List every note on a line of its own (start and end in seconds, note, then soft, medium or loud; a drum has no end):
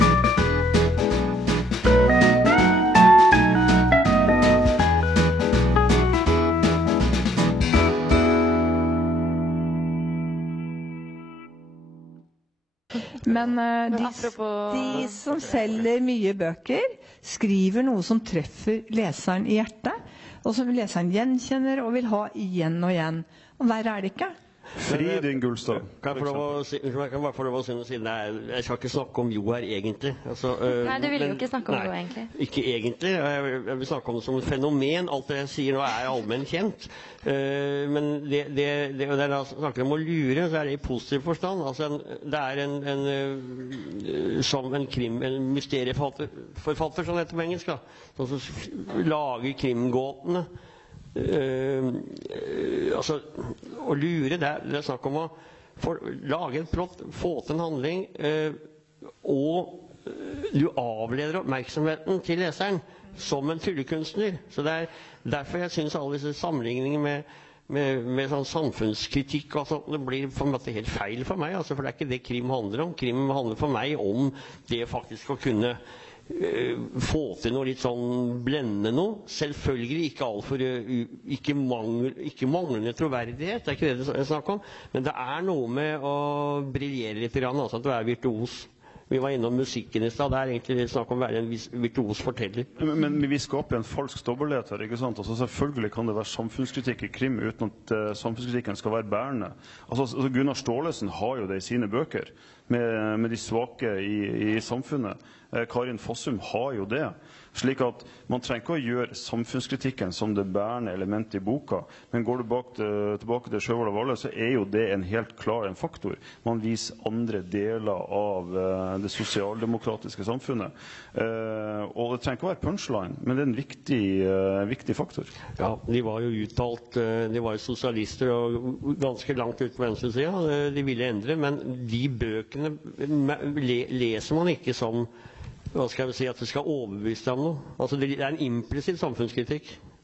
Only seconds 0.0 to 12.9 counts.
0.00 0.23 B1 medium
0.00 0.11 E3 medium
0.00 0.12 B3 medium
0.00 0.12 D4 medium
0.00 0.12 G#4 medium
0.00 0.23 D5 medium
0.00 kick soft
0.00 snare medium
0.00 hi-hat pedal medium
0.24 0.37 D5 medium
0.24 snare soft
0.37 0.96 E1 loud
0.37 0.59 E3 medium
0.37 0.59 B3 medium
0.37 0.59 D4 medium
0.37 0.59 G#4 medium
0.37 1.09 B4 medium
0.37 brush sweep soft
0.37 kick soft
0.37 snare soft
0.74 0.85 E3 medium
0.74 0.85 B3 medium
0.74 0.86 D4 medium
0.74 0.86 G#4 medium
0.74 kick soft
0.74 snare medium
0.74 hi-hat pedal medium
0.97 1.45 G#3 medium
0.97 1.45 B3 medium
0.97 1.45 D4 medium
0.97 1.45 E4 medium
0.97 1.45 G#4 medium
0.97 snare soft
1.10 1.70 B1 medium
1.10 1.32 E3 soft
1.10 1.32 B3 medium
1.10 1.32 D4 medium
1.10 1.32 G#4 medium
1.10 brush sweep soft
1.10 kick soft
1.10 snare soft
1.47 1.59 E3 medium
1.47 1.59 B3 medium
1.47 1.59 D4 medium
1.47 1.59 G#4 medium
1.47 kick soft
1.47 snare medium
1.47 hi-hat pedal medium
1.71 snare soft
1.84 2.43 B1 loud
1.84 2.05 B2 medium
1.84 2.06 F#3 medium
1.84 2.06 A3 medium
1.84 2.06 D#4 medium
1.84 2.06 F#4 medium
1.84 2.07 B4 medium
1.84 brush sweep soft
1.84 kick soft
1.84 snare soft
2.07 2.42 B3 medium
2.07 2.46 D#5 medium
2.21 2.32 B2 medium
2.21 2.32 F#3 medium
2.21 2.33 A3 medium
2.21 2.33 D#4 medium
2.21 2.33 F#4 medium
2.21 kick soft
2.21 snare medium
2.21 hi-hat pedal medium
2.44 2.92 A3 medium
2.44 2.92 B3 medium
2.44 2.92 D#4 medium
2.44 2.91 D#4 medium
2.44 2.92 F#4 medium
2.44 2.92 A4 medium
2.44 2.97 F#5 loud
2.44 snare soft
2.58 3.17 F#1 medium
2.58 2.79 B2 soft
2.58 2.80 F#3 soft
2.58 2.79 A3 medium
2.58 2.80 D#4 soft
2.58 2.80 F#4 medium
2.58 brush sweep medium
2.58 kick soft
2.58 snare medium
2.95 3.06 B2 medium
2.95 3.06 F#3 medium
2.95 3.06 A3 medium
2.95 3.06 D#4 medium
2.95 3.29 F#4 loud
2.95 3.07 F#4 medium
2.95 3.32 A5 loud
2.95 kick soft
2.95 snare medium
2.95 hi-hat pedal medium
3.18 snare soft
3.31 3.91 B1 loud
3.31 3.53 B2 medium
3.31 3.53 F#3 medium
3.31 3.53 A3 medium
3.31 3.53 D#4 medium
3.31 3.53 F#4 medium
3.31 3.55 G#5 loud
3.31 brush sweep soft
3.31 kick soft
3.31 snare soft
3.54 3.89 D#4 medium
3.54 3.89 F#5 loud
3.68 3.79 B2 medium
3.68 3.80 F#3 medium
3.68 3.80 A3 medium
3.68 3.80 D#4 medium
3.68 3.80 F#4 medium
3.68 kick soft
3.68 snare medium
3.68 hi-hat pedal medium
3.91 4.06 C#4 medium
3.91 4.05 E5 medium
4.04 4.64 F#1 medium
4.04 4.26 B2 medium
4.04 4.27 F#3 medium
4.04 4.27 A3 medium
4.04 4.27 B3 medium
4.04 4.27 D#4 medium
4.04 4.27 F#4 medium
4.04 4.27 D#5 medium
4.04 brush sweep medium
4.04 kick soft
4.04 snare soft
4.28 4.76 A3 medium
4.28 4.75 B3 medium
4.28 4.76 B3 medium
4.28 4.76 D#4 medium
4.28 4.76 F#4 medium
4.28 4.76 A4 medium
4.28 4.75 D#5 medium
4.42 4.53 B2 medium
4.42 4.53 F#3 medium
4.42 4.54 A3 medium
4.42 4.54 D#4 medium
4.42 4.54 F#4 medium
4.42 kick soft
4.42 snare medium
4.42 hi-hat pedal medium
4.65 kick medium
4.65 snare soft
4.79 5.38 E2 medium
4.79 5.00 E3 medium
4.79 5.00 B3 medium
4.79 5.01 D4 medium
4.79 5.02 G#4 medium
4.79 5.01 G#4 medium
4.79 brush sweep soft
4.79 kick soft
4.79 snare soft
5.03 5.74 B4 medium
5.16 5.27 E3 medium
5.16 5.27 B3 medium
5.16 5.27 D4 medium
5.16 5.28 G#4 medium
5.16 kick soft
5.16 snare medium
5.16 hi-hat pedal medium
5.39 5.87 G#3 medium
5.39 5.87 B3 medium
5.39 5.87 D4 medium
5.39 5.87 E4 medium
5.39 5.87 G#4 medium
5.39 snare soft
5.53 6.12 B1 medium
5.53 5.74 E3 medium
5.53 5.74 B3 medium
5.53 5.74 D4 medium
5.53 5.74 G#4 medium
5.53 brush sweep soft
5.53 kick soft
5.53 snare medium
5.76 5.89 G#4 medium
5.89 6.01 E3 medium
5.89 6.01 B3 medium
5.89 6.01 D4 medium
5.89 6.12 F#4 medium
5.89 6.01 G#4 medium
5.89 kick soft
5.89 snare medium
5.89 hi-hat pedal medium
6.13 6.26 E4 medium
6.13 snare soft
6.26 6.85 E2 medium
6.26 6.48 E3 medium
6.26 6.48 B3 medium
6.26 6.48 D4 medium
6.26 6.98 E4 loud
6.26 6.48 G#4 medium
6.26 brush sweep soft
6.26 kick soft
6.26 snare soft
6.63 6.74 E3 medium
6.63 6.74 B3 medium
6.63 6.74 D4 medium
6.63 6.75 G#4 medium
6.63 kick soft
6.63 snare medium
6.63 hi-hat pedal medium
6.86 6.98 G#3 medium
6.86 6.98 B3 medium
6.86 6.98 D4 medium
6.86 6.98 E4 medium
6.86 6.99 G#4 medium
6.86 snare soft
7.00 7.59 B1 medium
7.00 7.21 E3 medium
7.00 7.21 B3 medium
7.00 7.22 D4 medium
7.00 7.22 G#4 medium
7.00 snare medium
7.13 snare medium
7.25 snare medium
7.37 7.48 E3 medium
7.37 7.58 G#3 medium
7.37 7.48 B3 medium
7.37 7.58 B3 medium
7.37 7.58 D4 medium
7.37 7.48 D4 medium
7.37 7.58 E4 medium
7.37 7.58 G#4 medium
7.37 7.49 G#4 medium
7.37 snare medium
7.37 hi-hat pedal medium
7.60 7.82 E2 medium
7.60 kick medium
7.60 crash medium
7.68 7.85 E3 medium
7.73 7.87 E2 loud
7.73 8.09 E3 medium
7.73 8.10 B3 medium
7.73 7.88 D4 medium
7.73 8.11 D4 medium
7.73 7.87 E4 loud
7.73 8.12 G#4 medium
7.73 kick medium
7.73 snare medium
7.80 7.91 F#4 medium
7.87 7.94 G#4 medium
7.98 12.12 E2 medium
8.04 12.15 E3 medium
8.09 12.15 E2 loud
8.09 12.18 E3 medium
8.09 12.18 B3 medium
8.09 12.18 D4 medium
8.09 12.19 D4 medium
8.09 11.45 E4 medium
8.09 12.19 G#4 medium
8.09 kick medium
8.09 crash medium
8.17 12.21 F#4 medium
8.23 12.24 G#4 medium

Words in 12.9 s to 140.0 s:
Men uh, de, de som selger mye bøker, skriver noe som treffer leseren i hjertet, og som leseren gjenkjenner og vil ha igjen og igjen. Og verre er det ikke. Fri din Gullstad. Kan jeg, få lov å si, unnskyld meg, kan jeg bare få lov å si noe siden jeg, jeg skal ikke snakke om Jo her egentlig. Altså, øh, Nei, du ville jo ikke snakke om nei, Jo, egentlig. Ikke egentlig. Jeg, vil- jeg vil snakke om det som et fenomen. Alt det jeg sier nå er allment kjent. Uh, men det, det, det, det er da snakker om å lure, så er det i positiv forstand. Altså en, det er en, en uh, som en krim, en mysterieforfatter, forfatter, som det heter på engelsk, da, som lager krimgåtene. Eh, eh, altså, å lure, det det er snakk om å for, lage en plott, få til en handling, eh, og du avleder oppmerksomheten til leseren som en tryllekunstner. Så det er derfor jeg syns alle disse sammenligningene med, med, med sånn samfunnskritikk sånt, det blir på en måte helt feil for meg. Altså, for det er ikke det krim handler om. Krim handler for meg om det faktisk å kunne få til noe litt sånn blendende noe. Selvfølgelig ikke altfor uh, ikke, mangel, ikke manglende troverdighet, det er ikke det det er snakk om. Men det er noe med å briljere litt, altså at du er virtuos. Vi var innom musikken i stad. Det er egentlig snakk om å være en virtuos forteller. Men, men vi skaper en falsk dobbelthet ikke sant? Altså, selvfølgelig kan det være samfunnskritikk i krim uten at uh, samfunnskritikken skal være bærende. Altså, altså, Gunnar Staalesen har jo det i sine bøker, med, med de svake i, i samfunnet. Uh, Karin Fossum har jo det. Slik at Man trenger ikke å gjøre samfunnskritikken som det bærende elementet i boka. Men går du til, tilbake til Sjøvold og Valle, så er jo det en helt klar en faktor. Man viser andre deler av eh, det sosialdemokratiske samfunnet. Eh, og det trenger ikke å være punchline, men det er en viktig, eh, viktig faktor. Ja, de var jo uttalt eh, De var jo sosialister og ganske langt ut på venstresida. eh, De ville endre, men de bøkene leser man ikke som hva skal jeg si, at det skal overbevise deg om noe. Altså, Det er en implisitt samfunnskritikk.